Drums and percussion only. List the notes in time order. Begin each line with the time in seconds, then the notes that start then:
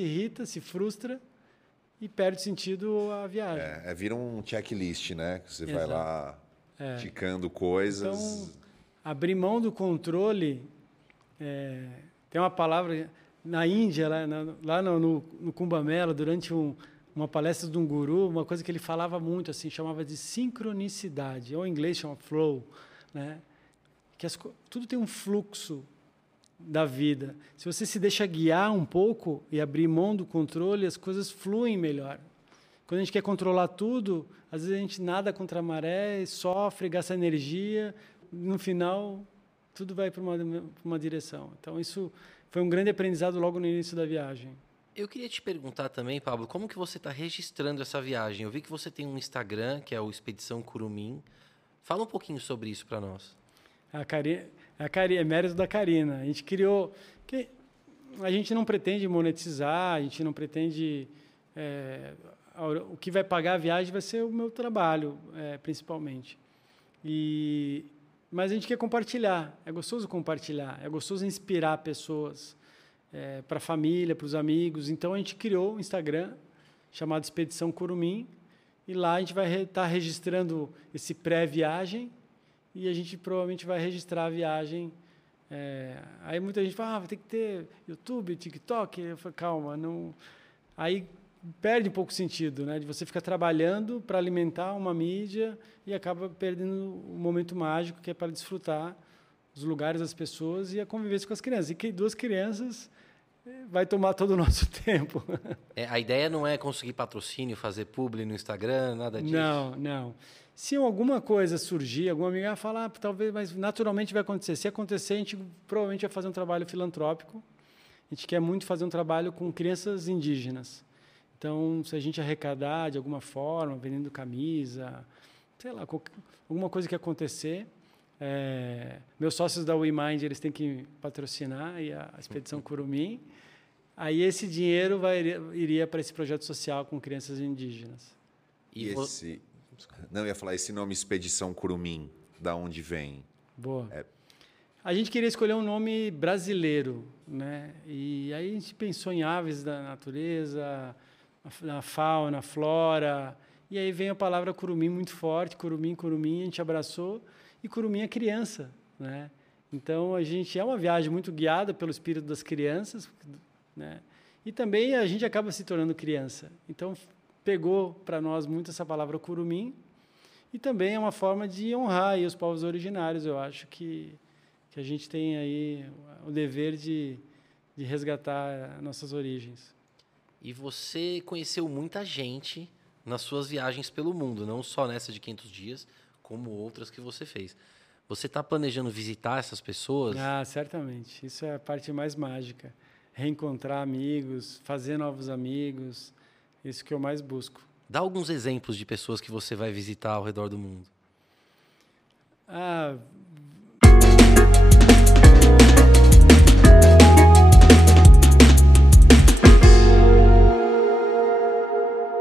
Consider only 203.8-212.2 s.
203.84 kick, closed hi-hat
204.01 snare, closed hi-hat, open hi-hat, shaker
204.11 closed hi-hat
204.18 snare, closed hi-hat
204.29 snare
204.37 closed hi-hat, shaker
204.54 closed hi-hat
204.72 kick, closed hi-hat, shaker
204.80 snare, closed hi-hat
204.88 snare, closed hi-hat
204.98 closed hi-hat
205.06 closed hi-hat, open hi-hat, shaker
205.15 snare
205.24 kick, closed hi-hat
205.34 snare
205.42 snare, closed hi-hat, shaker
205.59 snare, closed hi-hat
205.68 snare
205.77 snare, closed hi-hat, shaker
205.94 snare, closed hi-hat
206.04 closed hi-hat
206.12 kick, closed hi-hat, shaker
206.21 closed hi-hat
206.30 snare, closed hi-hat
206.39 kick, closed hi-hat
206.47 snare, closed hi-hat, open hi-hat, shaker
206.56 snare
206.65 kick, closed hi-hat
206.81 snare, closed hi-hat, open hi-hat, shaker
206.91 closed hi-hat
207.00 snare, closed hi-hat
207.09 snare
207.17 closed hi-hat, shaker
207.35 closed hi-hat
207.52 kick, closed hi-hat, shaker
207.61 snare, closed hi-hat
207.70 snare, closed hi-hat
207.79 closed hi-hat
207.87 snare, closed hi-hat, open hi-hat, shaker
207.96 snare
208.05 kick, closed hi-hat
208.14 closed hi-hat
208.23 snare, closed hi-hat, shaker
208.32 shaker
208.40 snare, closed hi-hat
208.49 snare
208.58 closed hi-hat, shaker
208.75 snare, closed hi-hat
208.93 kick, closed hi-hat, shaker
209.02 closed hi-hat
209.10 snare, closed hi-hat
209.19 kick, closed hi-hat
209.28 snare, open hi-hat, shaker
209.37 closed hi-hat
209.45 kick, snare
209.63 kick, crash